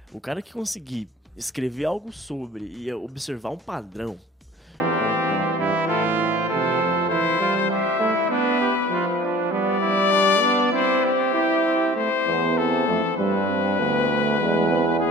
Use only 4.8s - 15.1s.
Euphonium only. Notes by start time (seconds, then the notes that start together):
Already playing: E2
5.00 A2
5.30 G2
5.60 G2
5.90 A2
6.51 C3
6.82 F2
12.26 E2
12.87 F2
13.18 G2
13.79 D2
14.41 E2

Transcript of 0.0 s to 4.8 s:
O cara que conseguir escrever algo sobre e observar um padrão